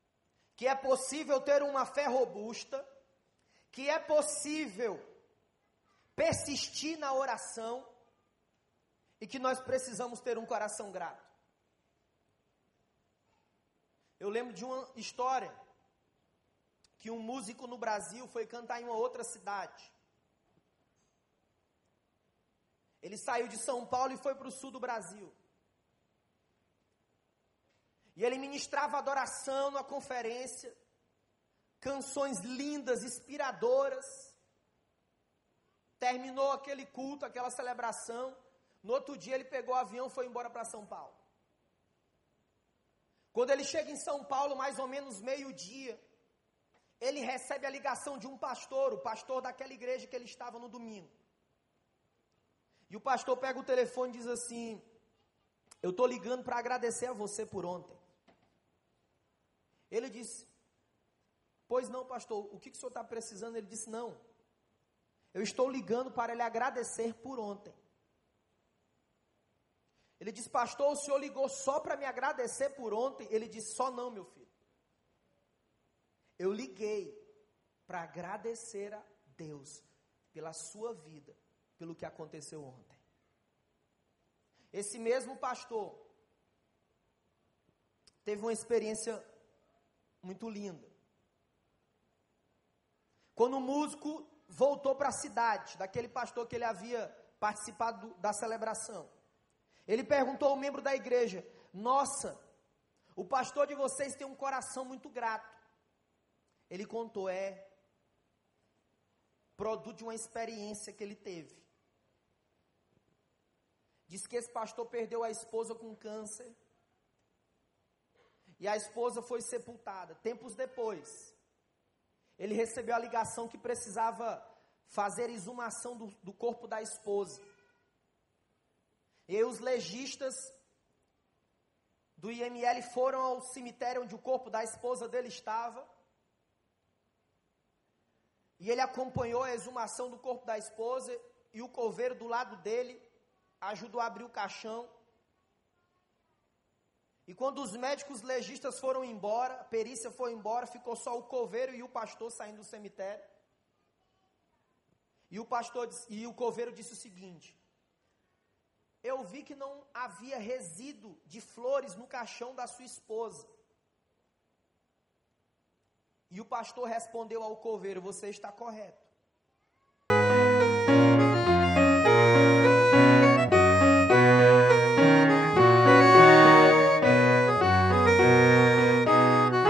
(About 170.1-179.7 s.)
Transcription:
Already playing: G#2 B4
170.30 B3
170.60 A#4
170.88 A#2 C#4
171.18 G#4
171.33 F4
171.47 F2 F4
171.62 F5
171.76 C#4 D#5
172.05 A#2 G#4 A#4
172.35 C#4
172.64 B4
172.93 B2 C#4
173.22 C#5
173.37 E5
173.52 F#2 F#4 D#5
173.81 C#4
174.10 B2 F#4 B4 F#5
174.39 B3
174.69 A#4
174.97 D#3 C#4
175.29 G#4
175.56 A#2 F#4
175.85 C#4 B4
176.00 C#5
176.15 D#3 D#4 F#4
176.44 A#3 A#4
176.64 C#5
176.83 D#5
177.02 B2 B3 B4 C#5
177.47 G#4
177.61 F#2 F#4
177.90 B3 G#4
178.06 A#4
178.19 B2 F#4
178.78 B3
179.06 B2 D#4 G#4
179.52 F#4
179.65 D#3 E4 G#4

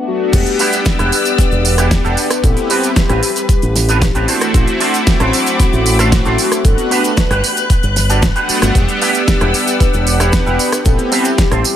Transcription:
0.06 A3 B3 D4 F#4
0.33 E1 B3 D4 G4 D5 F#5 E6, kick, closed hi-hat, crash, tambourine, cabasa
0.46 closed hi-hat, cabasa
0.59 D4 E4 G4 B4, open hi-hat, tambourine
0.72 B3 D4 G4 F#5, closed hi-hat, tambourine, cabasa
0.85 G4, kick, snare, closed hi-hat, tambourine, cabasa
0.99 E1 D4 E4 G4 B4, cross-stick, closed hi-hat, cabasa
1.12 open hi-hat, tambourine
1.25 closed hi-hat, tambourine, cabasa
1.38 B4, muted fingered electric bass stroke, kick, snare, closed hi-hat, tambourine, cabasa
1.52 E1, cabasa
1.65 open hi-hat, tambourine
1.78 B3 D4 E4 G4 B4 F#5, cross-stick, closed hi-hat, tambourine, cabasa
1.91 B4, kick, snare, closed hi-hat, tambourine, cabasa
2.04 E1 D4 E4 G4 A4, cabasa
2.17 B3 D4 F#4 G4, open hi-hat, tambourine
2.30 cross-stick, closed hi-hat, tambourine, cabasa
2.43 A1 B3 C4 E4 G4 A4 B4, kick, closed hi-hat, tambourine, cabasa
2.57 closed hi-hat, cabasa
2.70 C4 G4 A4 B4, open hi-hat, tambourine
2.83 B3 C4 E4 G4, closed hi-hat, tambourine, cabasa
2.96 kick, snare, closed hi-hat, tambourine, cabasa
3.09 A1 C4 G4 A4 B4, cross-stick, closed hi-hat, cabasa
3.23 open hi-hat, tambourine
3.36 closed hi-hat, tambourine, cabasa
3.49 kick, closed hi-hat, tambourine, cabasa
3.62 A1, closed hi-hat, cabasa
3.76 snare, open hi-hat, tambourine
3.88 C4 G4 A4 B4, closed hi-hat, tambourine, cabasa
4.02 kick, snare, closed hi-hat, tambourine, cabasa
4.14 A1 B3 C4 E4 G4 A4 B4, closed hi-hat, cabasa
4.27 A3 C4 D4 E4 F#4 A4 C5 F#5 D6, open hi-hat, tambourine
4.41 cross-stick, closed hi-hat, tambourine, cabasa
4.53 A1 A3 C4 E4 F#4, kick, closed hi-hat, tambourine, cabasa
4.67 closed hi-hat, cabasa
4.80 D4 F#4 A4 C5, open hi-hat, tambourine
4.93 A3 C4 E4 B5, closed hi-hat, tambourine, cabasa
5.07 F#4, kick, snare, closed hi-hat, tambourine, cabasa
5.20 A1 D4 F#4 A4 C5, cross-stick, closed hi-hat, cabasa
5.33 open hi-hat, tambourine
5.46 closed hi-hat, tambourine, cabasa
5.59 F#4, muted fingered electric bass stroke, kick, snare, closed hi-hat, tambourine, cabasa
5.73 A1, cabasa
5.86 open hi-hat, tambourine
5.99 A3 C4 D4 E4 F#4 A4 C5, cross-stick, closed hi-hat, tambourine, cabasa
6.12 kick, snare, closed hi-hat, tambourine, cabasa
6.25 A1 D4 F#4 A4 C5, cabasa
6.38 A3 C4 E4 F#4, open hi-hat, tambourine
6.52 cross-stick, closed hi-hat, tambourine, cabasa
6.64 G1 A3 B3 D4 F#4 A4 B4 F#6, kick, closed hi-hat, tambourine, cabasa
6.78 closed hi-hat, cabasa
6.90 D4 F#4 G4 B4, open hi-hat, tambourine
7.04 A3 B3 D4 F#4, closed hi-hat, tambourine, cabasa
7.17 kick, snare, closed hi-hat, tambourine, cabasa
7.30 G1 D4 F#4 G4 B4, cross-stick, closed hi-hat, cabasa
7.44 open hi-hat, tambourine
7.57 closed hi-hat, tambourine, cabasa
7.70 kick, closed hi-hat, tambourine, cabasa
7.83 G1, closed hi-hat, cabasa
7.96 snare, open hi-hat, tambourine
8.09 D4 F#4 G4 A4, closed hi-hat, tambourine, cabasa
8.22 kick, snare, closed hi-hat, tambourine, cabasa
8.35 A3 B3 D4 F#4 G4 B4 F#5, closed hi-hat, cabasa
8.49 F#4, muted fingered electric bass stroke, open hi-hat, tambourine
8.62 G1, cross-stick, closed hi-hat, tambourine, cabasa
8.75 E1 B3 D4 G4 D5 F#5 E6, kick, closed hi-hat, tambourine, cabasa
8.88 closed hi-hat, cabasa
9.01 D4 E4 G4 B4, open hi-hat, tambourine
9.14 B3 D4 G4 F#5, closed hi-hat, tambourine, cabasa
9.27 G4, kick, snare, closed hi-hat, tambourine, cabasa
9.41 E1 D4 E4 G4 B4, cross-stick, closed hi-hat, cabasa
9.54 open hi-hat, tambourine
9.67 closed hi-hat, tambourine, cabasa
9.80 B4, muted fingered electric bass stroke, kick, snare, closed hi-hat, tambourine, cabasa
9.94 E1, cabasa
10.07 open hi-hat, tambourine
10.19 B3 D4 E4 G4 B4 F#5, cross-stick, closed hi-hat, tambourine, cabasa
10.32 B4, kick, snare, closed hi-hat, tambourine, cabasa
10.46 E1 D4 E4 G4 B4, cabasa
10.59 B3 D4 F#4 G4, open hi-hat, tambourine
10.72 cross-stick, closed hi-hat, tambourine, cabasa
10.85 A1 B3 C4 E4 G4 A4, kick, closed hi-hat, tambourine, cabasa
10.99 closed hi-hat, cabasa
11.11 C4 G4 A4 B4, open hi-hat, tambourine
11.25 B3 C4 E4 G4, closed hi-hat, tambourine, cabasa
11.38 kick, snare, closed hi-hat, tambourine, cabasa
11.51 A1 C4 G4 A4 C5, cross-stick, closed hi-hat, cabasa
11.64 open hi-hat, tambourine

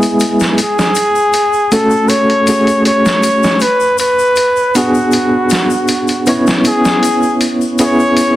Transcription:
Already playing: G#3 B3 E4 G#4
0.02 closed hi-hat, shaker
0.20 closed hi-hat, shaker
0.40 snare, shaker
0.58 G#4, closed hi-hat, shaker
0.79 snare, shaker
0.95 closed hi-hat, shaker
1.15 shaker
1.33 closed hi-hat, shaker
1.53 shaker
1.72 A3 C#4 F#4 A4, closed hi-hat, shaker
1.90 shaker
2.08 C#5, closed hi-hat, shaker
2.30 closed hi-hat
2.47 A3 C#4 F#4 G#4, closed hi-hat, shaker
2.67 closed hi-hat, shaker
2.85 C#5, closed hi-hat, shaker
3.06 snare, shaker
3.23 closed hi-hat, shaker
3.43 snare, shaker
3.60 B4, closed hi-hat, shaker
3.80 shaker
3.98 B4, closed hi-hat, shaker
4.19 shaker
4.36 closed hi-hat, shaker
4.56 shaker
4.75 B3 D4 F#4 G#4, closed hi-hat, shaker
4.94 shaker
5.11 closed hi-hat, shaker
5.50 snare, closed hi-hat, shaker
5.70 shaker
5.88 closed hi-hat, shaker
6.08 closed hi-hat, shaker
6.27 B3 C#4 E4 C#5, closed hi-hat, shaker
6.47 snare, shaker
6.65 G#4, closed hi-hat, shaker
6.85 snare, shaker
7.03 closed hi-hat, shaker
7.22 shaker
7.41 closed hi-hat, shaker
7.61 shaker
7.79 B3 C#4 E4 G#4, closed hi-hat, shaker
7.83 C#5
7.99 shaker
8.17 closed hi-hat, shaker

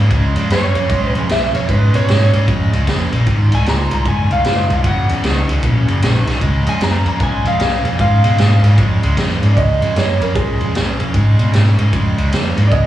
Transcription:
0.11 C#2 C#3 G#3, kick, ride
0.35 F2 C#3 G#3, ride
0.50 F#2 C#3 A#3 C#5, snare, ride
0.75 F2 C#3 A#3, ride
0.89 B1 C#3 G#3, kick, ride
1.09 B4
1.15 F2 C#3 G#3, ride
1.29 B1 C#3 A#3 E5, snare, ride
1.54 F2 C#3 A#3 C#5, ride
1.69 G#2 C#3 G#3 B4, kick, ride
1.93 B2 C#3 G#3 C#5, ride
2.08 G#2 C#3 A#3, snare, ride
2.33 G#2 C#3 A#3, ride
2.48 F2 C#3 G#3, kick, ride
2.72 C#2 C#3 G#3, ride
2.87 F2 C#3 A#3, kick, snare, ride
3.12 A#1 C#3 A#3, ride
3.26 G#1 G#2 D#3, kick, ride
3.52 C2 G#2 D#3 G#5, ride
3.66 C#2 G#2 F3 A#5, snare, ride
3.91 C2 G#2 F3 A#5, ride
4.05 F#1 G#2 D#3 G#5, kick, ride
4.30 C2 G#2 D#3 F5, ride
4.44 F#1 G#2 F3, snare, ride
4.69 C2 G#2 F3, ride
4.84 F#1 F#2 C#3 F#5, kick, ride
5.09 E2 F#2 C#3, ride
5.23 C#2 F#2 D#3, snare, ride
5.48 C#2 F#2 D#3, ride
5.62 A#1 F#2 C#3, kick, ride
5.87 F#1 F#2 C#3, ride
6.02 A#1 F#2 D#3, snare, ride
6.26 B1 F#2 D#3, snare, ride
6.41 C#2 C#3 G#3, kick, ride
6.66 F2 C#3 G#3 G#5, ride
6.81 F#2 C#3 A#3 A#5, snare, ride
7.05 F2 C#3 A#3 A#5, ride
7.20 B1 C#3 G#3 G#5, kick, ride
7.44 F2 C#3 G#3 F5, ride
7.59 B1 C#3 A#3, snare, ride
7.84 F2 C#3 A#3, ride
7.99 G#2 C#3 G#3 F5, kick, ride
8.24 B2 C#3 G#3, ride
8.38 G#2 C#3 A#3, snare, ride
8.63 G#2 C#3 A#3, ride
8.78 F2 C#3 G#3, kick, ride
9.02 C#2 C#3 G#3, ride
9.17 F2 C#3 A#3, kick, snare, ride
9.42 G#2 C#3 A#3, ride
9.53 C#2 C#3 D5, kick
9.57 G#3 D#5, ride
9.81 F2 C#3 G#3, ride
9.95 F#2 C#3 A#3 C#5, snare, ride
10.20 F2 C#3 A#3 A#4, ride
10.35 B1 C#3 G#3 G#4, kick, ride
10.60 F2 C#3 G#3, ride
10.74 B1 C#3 A#3, snare, ride
10.99 F2 C#3 A#3, ride
11.14 G#2 C#3 G#3, kick, ride
11.38 B2 C#3 G#3, ride
11.52 G#2 C#3 A#3, snare, ride
11.77 G#2 C#3 A#3, ride
11.92 F2 C#3 G#3, kick, ride
12.17 C#2 C#3 G#3, ride
12.32 F2 C#3 A#3, snare, ride
12.57 G#2 C#3 A#3, ride
12.67 C#3 D5
12.71 C#2 G#3 D#5, kick, ride

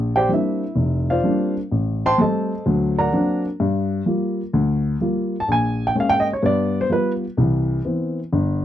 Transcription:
Already playing: A#1
0.16 G4 C5 D5 G5
0.29 G3 A#3 C4 D4
0.34 E4 E5
0.76 F1
1.10 F4 C5 D5 F5
1.24 G3 A#3 C4 D4
1.71 A1
2.06 C5 G5 A5 C6
2.18 G3 A3 C4 A4 C5 D#5 A5
2.66 D2 F#3
2.98 A#4 D5 F#5 A#5
3.12 F#3 A#3 C4 D4
3.60 G2
4.06 G3 A#3 F4
4.53 D2
5.01 G3 A#3 F4
5.40 A5
5.48 A#1 G#5
5.87 G5
5.96 G#3 A#3 C#4
6.00 F5
6.10 G5
6.20 D#5
6.33 C#5
6.43 G2 B3 D5
6.81 C5
6.90 G3 B3 F4 B4
7.37 C2 E3
7.85 E3 B3 C4
8.33 G1

